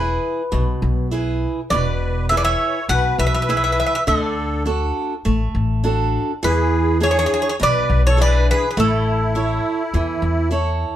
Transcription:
Already playing: upright bass E1, steel-string acoustic guitar E4 G#4 B4, bouzouki B4
0.52 upright bass B1, steel-string acoustic guitar B2
0.82 upright bass B1
1.11 steel-string acoustic guitar E4 G#4 B4
1.70 upright bass E1, steel-string acoustic guitar B2, accordion B4, bouzouki D5
2.29 steel-string acoustic guitar E4 G#4 B4, accordion B4, bouzouki E5
2.37 accordion B4, bouzouki D5
2.43 accordion C#5, bouzouki E5
2.88 upright bass B1, steel-string acoustic guitar B2, accordion B4, bouzouki F#5
3.18 upright bass B1, accordion B4, bouzouki E5
3.27 bouzouki E5
3.34 bouzouki E5
3.42 bouzouki E5
3.49 steel-string acoustic guitar E4 G#4 B4, bouzouki E5
3.57 bouzouki E5
3.64 bouzouki E5
3.72 bouzouki E5
3.80 bouzouki E5
3.86 bouzouki E5
3.95 bouzouki E5
4.07 upright bass D2, steel-string acoustic guitar D3, accordion A4, bouzouki D5
4.66 steel-string acoustic guitar D4 F#4 A4
5.25 upright bass A1, steel-string acoustic guitar A3
5.55 upright bass A1
5.84 steel-string acoustic guitar D4 F#4 A4
6.43 upright bass E2, steel-string acoustic guitar E3, accordion G#4, bouzouki B4
7.00 steel-string acoustic guitar D4 E4 G#4, accordion G#4, bouzouki C#5
7.11 bouzouki C#5
7.19 bouzouki C#5
7.26 bouzouki C#5
7.34 bouzouki C#5
7.42 bouzouki C#5
7.49 bouzouki C#5
7.60 upright bass B1, steel-string acoustic guitar B2, accordion B4, bouzouki D5
7.90 upright bass B1
8.07 accordion A4, bouzouki C#5
8.17 steel-string acoustic guitar D4 E4 G#4
8.22 accordion B4, bouzouki D5
8.51 accordion G#4, bouzouki B4
8.71 accordion G#4, bouzouki B4
8.77 upright bass A1, steel-string acoustic guitar A3, bouzouki A4
8.81 accordion E4
9.35 steel-string acoustic guitar E4 A4 C#5
9.94 upright bass E2, steel-string acoustic guitar E3
10.22 upright bass E2
10.51 steel-string acoustic guitar E4 A4 C#5

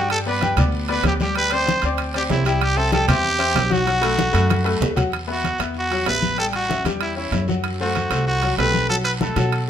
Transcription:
Already playing: upright bass G2, upright piano G3 G4 G5, trumpet F#4
0.10 trumpet A4, high conga, high timbale, long guiro
0.26 upright piano B3 B4 D5, trumpet B4, high conga
0.41 upright piano G3 G4 G5, high conga, high timbale, low timbale, short guiro
0.56 upright bass D2, upright piano B3 B4 D5, high conga, low conga, high timbale, short guiro
0.72 high conga, long guiro
0.88 upright piano B3 B4 D5, trumpet B4, high conga, high timbale
1.03 upright bass D2, trumpet G4, high conga, high timbale, low timbale, short guiro
1.20 upright piano G3 G4 G5, trumpet G4, high conga, short guiro
1.35 upright piano G3 G4 G5, trumpet B4, high conga, high timbale, long guiro
1.50 upright piano C4 C5 D5, trumpet C5, high conga, high timbale
1.66 high conga, low timbale, short guiro
1.82 upright bass D2, upright piano C4 C5 D5, high timbale, short guiro
1.97 high conga, high timbale, long guiro
2.14 upright piano C4 C5 D5, trumpet G4, high conga, high timbale
2.29 upright bass C2, trumpet E4, high conga, low timbale, short guiro
2.45 upright piano G3 G4 G5, trumpet E4, high timbale, short guiro
2.61 trumpet G4, high conga, high timbale, long guiro
2.77 upright piano C4 C5 E5, trumpet A4, high conga
2.91 upright piano G3 G4 G5, trumpet A4, high conga, high timbale, low timbale, short guiro
3.08 upright bass E2, upright piano C4 C5 E5, trumpet G4, high conga, low conga, high timbale, short guiro
3.24 high conga, long guiro
3.39 upright piano C4 C5 E5, high conga, high timbale
3.54 upright bass B1, high conga, high timbale, low timbale, short guiro
3.70 upright piano F#3 F#4 F#5, trumpet F#4, high conga, short guiro
3.86 upright piano F#3 F#4 F#5, high conga, high timbale, long guiro
4.01 upright piano A3 A4 B4, high conga, high timbale
4.18 high conga, low timbale, short guiro
4.33 upright bass F#2, upright piano A3 A4 B4, high timbale, short guiro
4.49 high conga, high timbale, long guiro
4.64 upright piano A3 A4 B4, high timbale
4.81 upright bass E2, low conga, low timbale, short guiro
4.96 upright piano F#3 F#4 F#5, low conga, high timbale, short guiro
5.12 high conga, high timbale, long guiro
5.27 upright piano B3 B4 E5, high conga
5.32 trumpet F#4
5.43 high conga, high timbale, low timbale, short guiro
5.58 upright bass E2, upright piano B3 B4 E5, high conga, high timbale, short guiro
5.74 high conga, long guiro
5.79 trumpet F#4
5.91 upright piano F#3 F#4 F#5, high conga, high timbale
6.06 upright bass A1, upright piano B3 B4 E5, trumpet B4, high conga, high timbale, low timbale, short guiro
6.22 high conga, short guiro
6.38 upright piano G3 G4 G5, trumpet A4, high conga, high timbale, long guiro
6.53 trumpet F#4, high conga, high timbale
6.69 upright piano C#4 C#5 E5, high conga, low timbale, short guiro
6.85 upright bass E2, upright piano G3 G4 G5, high conga, high timbale, short guiro
7.01 trumpet E4, high conga, high timbale, long guiro
7.16 upright piano C#4 C#5 E5, trumpet E4, high conga
7.32 upright bass F#2, high conga, high timbale, low timbale, short guiro
7.48 upright piano F#3 F#4 F#5, high conga, short guiro
7.64 high conga, high timbale, long guiro
7.80 upright piano A3 A4 C5, trumpet F#4, high conga
7.95 high conga, high timbale, low timbale, short guiro
8.10 upright bass C2, upright piano A3 A4 C5, high conga, high timbale, short guiro
8.27 trumpet F#4, high conga, long guiro
8.42 upright piano F#3 F#4 F#5, high conga, high timbale
8.58 upright bass B1, upright piano A3 C4 A4, trumpet B4, high conga, high timbale, low timbale, short guiro
8.74 high conga, short guiro
8.89 upright piano F#3 F#4 F#5, trumpet A4, high conga, high timbale, long guiro
9.04 trumpet B4, high conga, high timbale
9.21 upright piano A3 A4 B4, trumpet A4, high conga, low timbale, short guiro
9.36 upright bass B2, upright piano F#3 F#4 F#5, high conga, high timbale, short guiro
9.52 high conga, high timbale, long guiro

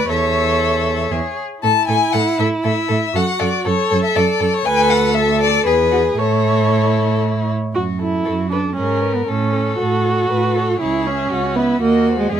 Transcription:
Already playing: violin B4
0.09 cello E2, violin A4 E5, viola C#5
1.11 cello E2, violin G#4
1.62 cello A2, viola E4, violin A4 A5
1.88 cello A2, violin A4 G#5
2.13 cello A2, violin A4 F#5
2.39 cello A2, violin A4 E5
2.64 cello A2, violin A4 E5
2.88 cello A2, violin A4
3.14 cello F#2, viola F#4, violin A4 F#5
3.39 cello F#2, violin A4 D5
3.65 cello F#2, violin A4 C#5, viola A4
3.90 cello F#2, violin A4
4.04 violin E5
4.15 cello F#2, violin A4 D5
4.40 cello F#2, violin A4
4.54 violin C#5
4.65 cello D2, violin A4 G#5, viola B4
4.90 violin F#5
5.14 viola A4, violin E5
5.41 violin D5
5.66 cello E2, violin G#4 B4, viola G#4
5.91 violin F#4
6.19 cello A2, violin E4 A4, viola C#5
7.74 cello F#2, violin F#4, viola F#4
7.99 viola E4, violin A4
8.25 cello F#2, violin F#4 A4
8.50 viola D4, violin A4 B4
8.75 cello G#2, viola C#4, violin G#4 A#4
9.01 violin B4
9.14 viola B3
9.26 cello A2, viola C#4, violin A4
9.53 violin C#5
9.78 cello A2, viola F#4, violin A4
10.05 violin C#5
10.30 cello A2, violin A4 B4
10.55 violin A4 C#5
10.79 cello C#2, viola E4, violin G#4
10.83 violin C#5
11.06 viola C#4, violin E5
11.31 cello C#2, violin F#4 C#5
11.55 viola B3, violin E4
11.59 violin E5
11.81 cello D#2, viola A#3, violin F#4 D#5
12.09 violin C5
12.19 viola G#3
12.29 cello E2, viola G#3, violin G#4
12.34 violin E5

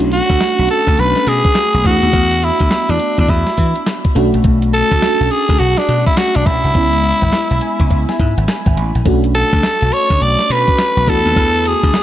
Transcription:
Already playing: slap bass B1, fm electric piano A3 C#4 D4 F#4
0.00 closed hi-hat
0.11 tenor saxophone F#4, closed hi-hat
0.30 slap bass D2, kick, closed hi-hat
0.41 snare, clap, closed hi-hat
0.58 slap bass B1, closed hi-hat
0.69 tenor saxophone A4, closed hi-hat
0.87 slap bass D2, kick, closed hi-hat
0.97 slap bass B1, tenor saxophone B4, closed hi-hat
1.16 snare, closed hi-hat
1.27 slap bass B2, tenor saxophone G#4, closed hi-hat
1.44 kick, closed hi-hat
1.55 snare, clap, closed hi-hat
1.73 slap bass B1, closed hi-hat
1.84 slap bass E2, fm electric piano A3 B3 D4 F#4, tenor saxophone F#4, kick, closed hi-hat
2.02 slap bass D#2, closed hi-hat
2.13 slap bass E2, kick, closed hi-hat
2.31 closed hi-hat
2.42 tenor saxophone E4, closed hi-hat
2.60 slap bass D2, kick, closed hi-hat
2.71 snare, clap, closed hi-hat
2.89 slap bass E2, tenor saxophone D4, closed hi-hat
3.00 closed hi-hat
3.18 slap bass E2, tenor saxophone D4, kick, closed hi-hat
3.28 slap bass E2, tenor saxophone E4, kick, closed hi-hat
3.47 snare, closed hi-hat
3.58 slap bass E3, kick, closed hi-hat
3.76 closed hi-hat
3.86 snare, clap, closed hi-hat
4.05 kick, closed hi-hat
4.15 slap bass B1, fm electric piano A3 C#4 D4 F#4, closed hi-hat
4.34 slap bass A#1, closed hi-hat
4.44 slap bass B1, kick, closed hi-hat
4.62 closed hi-hat
4.74 tenor saxophone A4, closed hi-hat
4.91 slap bass D2, kick, closed hi-hat
5.02 snare, clap, closed hi-hat
5.20 slap bass B1, closed hi-hat
5.31 tenor saxophone G#4, closed hi-hat
5.49 slap bass D2, kick, closed hi-hat
5.59 slap bass B1, tenor saxophone F#4, closed hi-hat
5.77 tenor saxophone D4, snare, closed hi-hat
5.89 slap bass B2, closed hi-hat
6.06 tenor saxophone E4, kick, closed hi-hat
6.17 tenor saxophone F#4, snare, clap, closed hi-hat
6.35 slap bass B1, tenor saxophone D4, closed hi-hat
6.46 slap bass B1, tenor saxophone E4, kick, closed hi-hat
6.64 slap bass C2, closed hi-hat
6.74 slap bass C#2, fm electric piano G#3 B3 C#4 E4, kick, closed hi-hat
6.93 closed hi-hat
7.04 closed hi-hat
7.22 slap bass G#1, kick, closed hi-hat
7.33 snare, clap, closed hi-hat
7.51 slap bass B1, closed hi-hat
7.61 fm electric piano G#5, closed hi-hat
7.80 slap bass C#2, kick, closed hi-hat
7.90 slap bass C#2, fm electric piano E5, kick, closed hi-hat
8.09 fm electric piano G#5, snare, closed hi-hat
8.20 slap bass G#2, fm electric piano B5, kick, closed hi-hat
8.37 slap bass G#1, closed hi-hat
8.48 fm electric piano G#5, snare, clap, closed hi-hat
8.66 slap bass G#1, kick, closed hi-hat
8.77 slap bass A1, closed hi-hat
8.95 slap bass A#1, closed hi-hat
9.05 slap bass B1, fm electric piano A3 C#4 D4 F#4, kick, closed hi-hat
9.24 closed hi-hat
9.35 tenor saxophone A4, closed hi-hat
9.53 slap bass D2, kick, closed hi-hat
9.63 snare, clap, closed hi-hat
9.81 slap bass B1, closed hi-hat
9.92 tenor saxophone C#5, closed hi-hat
10.10 slap bass D2, kick, closed hi-hat
10.21 slap bass B1, tenor saxophone D5, closed hi-hat
10.39 snare, closed hi-hat
10.50 slap bass B2, tenor saxophone B4, closed hi-hat
10.68 kick, closed hi-hat
10.78 snare, clap, closed hi-hat
10.97 slap bass B1, closed hi-hat
11.07 slap bass E2, fm electric piano A3 B3 D4 F#4, tenor saxophone A4, kick, closed hi-hat
11.26 slap bass D#2, closed hi-hat
11.36 slap bass E2, kick, closed hi-hat
11.54 closed hi-hat
11.65 tenor saxophone G#4, closed hi-hat
11.83 slap bass D2, kick, closed hi-hat
11.94 snare, clap, closed hi-hat

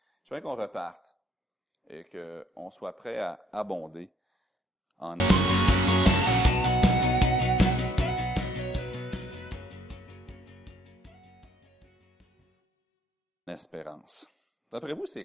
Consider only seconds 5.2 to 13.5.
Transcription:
Already playing: clean electric guitar F#3 A#3 C#4
5.30 picked electric bass F#1, clean electric guitar F#2 C#3 F#3 A#3 C#4, distorted electric guitar F#4, lead electric guitar C#6, kick, snare, closed hi-hat
5.49 picked electric bass F#1, clean electric guitar F#2 C#3 F#3 A#3 C#4, distorted electric guitar F#4, closed hi-hat
5.68 picked electric bass F#1, clean electric guitar F#2 C#3 F#3 A#3 C#4, distorted electric guitar F#4, kick, closed hi-hat
5.87 picked electric bass F#2, clean electric guitar F#2 C#3 F#3 A#3 C#4, distorted electric guitar F#4, lead electric guitar C#6, closed hi-hat
6.06 picked electric bass F#1, clean electric guitar F#2 C#3 F#3 A#3 C#4, distorted electric guitar F#4, lead electric guitar A5, kick, snare, closed hi-hat
6.25 picked electric bass A#1, clean electric guitar F#2 C#3 F#3 A#3 C#4, distorted electric guitar F#4, lead electric guitar F#5, snare, closed hi-hat
6.44 picked electric bass B1, clean electric guitar B2 F#3 B3 D#4, lead electric guitar A5, kick, closed hi-hat
6.63 picked electric bass B1, clean electric guitar B2 F#3 B3 D#4, lead electric guitar F#5, closed hi-hat
6.82 picked electric bass B1, clean electric guitar B2 F#3 B3 D#4, kick, snare, closed hi-hat
7.00 picked electric bass B1, clean electric guitar B2 F#3 B3 D#4, closed hi-hat
7.20 picked electric bass B1, clean electric guitar B2 F#3 B3 D#4, kick, closed hi-hat
7.39 picked electric bass B1, clean electric guitar B2 F#3 B3 D#4, closed hi-hat
7.59 picked electric bass B1, clean electric guitar B2 F#3 B3 D#4, kick, snare, closed hi-hat
7.77 clean electric guitar B2 F#3 B3 D#4, closed hi-hat
7.97 picked electric bass B1, clean electric guitar B2 F#3 B3 D#4, lead electric guitar F#5, kick, closed hi-hat
8.17 picked electric bass B1, clean electric guitar B2 F#3 B3 D#4, closed hi-hat
8.35 picked electric bass B1, clean electric guitar B2 F#3 B3 D#4, lead electric guitar D#5, kick, snare, closed hi-hat
8.54 picked electric bass B1, clean electric guitar B2 F#3 B3 D#4, closed hi-hat
8.59 lead electric guitar C#5
8.74 picked electric bass B1, clean electric guitar B2 F#3 B3 D#4, kick, closed hi-hat
8.79 lead electric guitar B4
8.92 clean electric guitar B2 F#3 B3 D#4, picked electric bass B2, closed hi-hat
9.11 picked electric bass B1, clean electric guitar B2 F#3 B3 D#4, kick, snare, closed hi-hat
9.30 picked electric bass F1, clean electric guitar B2 F#3 B3 D#4, closed hi-hat
9.50 picked electric bass F#1, clean electric guitar F#2 C#3 F#3 A#3 C#4, kick, closed hi-hat
9.69 picked electric bass F#1, clean electric guitar F#2 C#3 F#3 A#3 C#4, closed hi-hat
9.88 picked electric bass F#1, clean electric guitar F#2 C#3 F#3 A#3 C#4, kick, closed hi-hat
10.07 picked electric bass F#1, clean electric guitar F#2 C#3 F#3 A#3 C#4, closed hi-hat
10.26 picked electric bass F#1, clean electric guitar F#2 C#3 F#3 A#3 C#4, kick, closed hi-hat
10.45 picked electric bass F#1, clean electric guitar F#2 C#3 F#3 A#3 C#4, closed hi-hat
10.65 picked electric bass F#1, clean electric guitar F#2 C#3 F#3 A#3 C#4, kick, closed hi-hat
10.84 clean electric guitar F#2 C#3 F#3 A#3 C#4, closed hi-hat
11.04 picked electric bass F#1, clean electric guitar F#2 C#3 F#3 A#3 C#4, lead electric guitar F#5, kick, closed hi-hat
11.23 picked electric bass F#1, clean electric guitar F#2 C#3 F#3 A#3 C#4, closed hi-hat
11.43 picked electric bass F#1, clean electric guitar F#2 C#3 F#3 A#3 C#4, lead electric guitar D#5, kick, closed hi-hat
11.62 picked electric bass F#1, clean electric guitar F#2 C#3 F#3 A#3 C#4, lead electric guitar C#5, closed hi-hat
11.81 picked electric bass F#1, clean electric guitar F#2 C#3 F#3 A#3, lead electric guitar F#4, kick, closed hi-hat
11.86 clean electric guitar C#4
12.00 clean electric guitar F#2 C#3 F#3 A#3 C#4, picked electric bass F#2, closed hi-hat
12.20 picked electric bass F#1, clean electric guitar F#2 C#3 F#3 A#3 C#4, kick, snare
12.37 picked electric bass F#1, clean electric guitar F#2 C#3 F#3 A#3, floor tom
12.41 clean electric guitar C#4

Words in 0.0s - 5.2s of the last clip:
j'aimerais qu'on reparte et qu'on soit prêt à abonder en